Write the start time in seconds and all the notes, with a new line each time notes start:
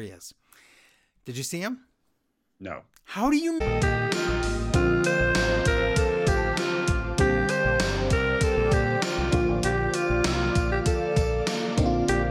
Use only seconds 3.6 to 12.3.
Already playing: D#3 G3 A#3 G4 A4 D#5 G5 D#6
3.66 A#1
3.82 A#2 G4, kick, closed hi-hat, tambourine
4.12 F4, snare, closed hi-hat, tambourine
4.28 A#1
4.43 G#1, open hi-hat, tambourine
4.58 A1
4.73 A#1 D3 F3 C4 F4 C5 F5 A5 D6, kick, closed hi-hat, tambourine
5.04 C5, closed hi-hat, tambourine
5.20 A#1
5.35 A1, snare, closed hi-hat, tambourine
5.65 A1 A#4, kick, closed hi-hat, tambourine
5.96 A4, kick, closed hi-hat, tambourine
6.27 A1 G4, kick, closed hi-hat, tambourine
6.57 F4, snare, closed hi-hat, tambourine
6.88 A1, kick, closed hi-hat
7.18 A#1 D3 G3 C4 G4 C5 D5 G5, kick, closed hi-hat
7.49 C5, closed hi-hat, tambourine
7.65 A#1
7.80 G1, snare, closed hi-hat, tambourine
8.10 C2 A#4, kick, closed hi-hat, tambourine
8.41 A4, kick, closed hi-hat, tambourine
8.57 A#1
8.71 A#2 G4, kick, closed hi-hat, tambourine
9.02 F4, snare, closed hi-hat, tambourine
9.18 C2
9.32 A#1 D3 F3 A#3 F4 F5, kick, closed hi-hat, tambourine
9.49 A1
9.63 A#1 G4, closed hi-hat
9.94 F4, closed hi-hat, tambourine
10.09 A#1
10.24 C2 F4, snare, closed hi-hat, tambourine
10.55 A#1, kick, closed hi-hat, tambourine
10.72 G4
10.86 A4, kick, closed hi-hat, tambourine
11.16 A#1, kick, closed hi-hat, tambourine
11.47 snare, closed hi-hat, tambourine
11.77 A#1 D3 A#3 C4 D#4 C6, kick, closed hi-hat, tambourine
11.86 F4
12.08 A#1 G4, closed hi-hat